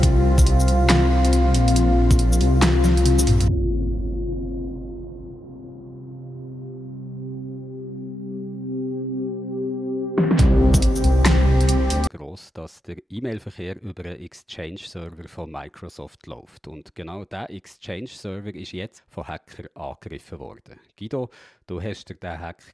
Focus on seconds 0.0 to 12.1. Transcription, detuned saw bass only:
0, 0, Header, 1, 2, 480
1, 0, Start_track
1, 0, Tempo, 431655
1, 37, Time_signature, 4, 2, 24, 8
1, 13425, End_track
2, 0, Start_track
2, 0, Title_t, "Detuned saw bass"
2, 0, Program_c, 0, 39
2, 34, Note_on_c, 0, 36, 96
2, 981, Note_off_c, 0, 36, 0
2, 996, Note_on_c, 0, 36, 97
2, 1702, Note_off_c, 0, 36, 0
2, 1717, Note_on_c, 0, 34, 95
2, 2662, Note_off_c, 0, 34, 0
2, 2678, Note_on_c, 0, 36, 102
2, 3143, Note_off_c, 0, 36, 0
2, 3156, Note_on_c, 0, 36, 98
2, 3622, Note_off_c, 0, 36, 0
2, 3636, Note_on_c, 0, 34, 96
2, 3861, Note_off_c, 0, 34, 0
2, 11555, Note_on_c, 0, 36, 93
2, 12021, Note_off_c, 0, 36, 0
2, 12277, Note_on_c, 0, 36, 100
2, 13222, Note_off_c, 0, 36, 0
2, 13237, Note_on_c, 0, 38, 99
2, 13425, Note_off_c, 0, 38, 0
2, 13425, End_track
0, 0, End_of_file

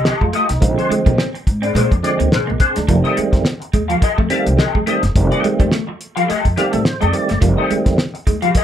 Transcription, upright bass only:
0, 0, Header, 1, 3, 480
1, 0, Start_track
1, 0, Tempo, 566572
1, 526, Time_signature, 4, 2, 24, 8
1, 7319, End_track
2, 0, Start_track
2, 0, Title_t, "Upright bass"
2, 0, Program_c, 0, 32
2, 184, Note_on_c, 0, 41, 81
2, 262, Note_off_c, 0, 41, 0
2, 421, Note_on_c, 0, 35, 91
2, 501, Note_off_c, 0, 35, 0
2, 525, Note_on_c, 0, 34, 107
2, 627, Note_off_c, 0, 34, 0
2, 900, Note_on_c, 0, 46, 103
2, 980, Note_off_c, 0, 46, 0
2, 1246, Note_on_c, 0, 44, 95
2, 1428, Note_off_c, 0, 44, 0
2, 1481, Note_on_c, 0, 46, 109
2, 1585, Note_off_c, 0, 46, 0
2, 1625, Note_on_c, 0, 41, 80
2, 1703, Note_off_c, 0, 41, 0
2, 1865, Note_on_c, 0, 38, 85
2, 1943, Note_off_c, 0, 38, 0
2, 1973, Note_on_c, 0, 34, 97
2, 2073, Note_off_c, 0, 34, 0
2, 2115, Note_on_c, 0, 34, 90
2, 2190, Note_off_c, 0, 34, 0
2, 2352, Note_on_c, 0, 38, 93
2, 2428, Note_off_c, 0, 38, 0
2, 2444, Note_on_c, 0, 29, 114
2, 2547, Note_off_c, 0, 29, 0
2, 2819, Note_on_c, 0, 41, 98
2, 2900, Note_off_c, 0, 41, 0
2, 3167, Note_on_c, 0, 39, 92
2, 3349, Note_off_c, 0, 39, 0
2, 3542, Note_on_c, 0, 41, 93
2, 3622, Note_off_c, 0, 41, 0
2, 3782, Note_on_c, 0, 36, 94
2, 3862, Note_off_c, 0, 36, 0
2, 4024, Note_on_c, 0, 41, 77
2, 4103, Note_off_c, 0, 41, 0
2, 4261, Note_on_c, 0, 30, 94
2, 4341, Note_off_c, 0, 30, 0
2, 4367, Note_on_c, 0, 29, 108
2, 4469, Note_off_c, 0, 29, 0
2, 4741, Note_on_c, 0, 41, 103
2, 4821, Note_off_c, 0, 41, 0
2, 5470, Note_on_c, 0, 41, 87
2, 5547, Note_off_c, 0, 41, 0
2, 5709, Note_on_c, 0, 45, 87
2, 5787, Note_off_c, 0, 45, 0
2, 5952, Note_on_c, 0, 41, 103
2, 6028, Note_off_c, 0, 41, 0
2, 6194, Note_on_c, 0, 30, 97
2, 6270, Note_off_c, 0, 30, 0
2, 6287, Note_on_c, 0, 29, 119
2, 6389, Note_off_c, 0, 29, 0
2, 6661, Note_on_c, 0, 41, 90
2, 6741, Note_off_c, 0, 41, 0
2, 7004, Note_on_c, 0, 39, 105
2, 7187, Note_off_c, 0, 39, 0
2, 7319, End_track
3, 0, Start_track
3, 0, Title_t, "Muted upright bass strokes"
3, 768, Note_on_c, 9, 29, 49
3, 852, Note_off_c, 9, 29, 0
3, 2695, Note_on_c, 9, 29, 46
3, 2779, Note_off_c, 9, 29, 0
3, 3406, Note_on_c, 9, 29, 47
3, 3491, Note_off_c, 9, 29, 0
3, 4610, Note_on_c, 9, 29, 52
3, 4695, Note_off_c, 9, 29, 0
3, 5338, Note_on_c, 9, 29, 45
3, 5423, Note_off_c, 9, 29, 0
3, 6534, Note_on_c, 9, 29, 51
3, 6618, Note_off_c, 9, 29, 0
3, 7245, Note_on_c, 9, 29, 44
3, 7319, Note_off_c, 9, 29, 0
3, 7319, End_track
0, 0, End_of_file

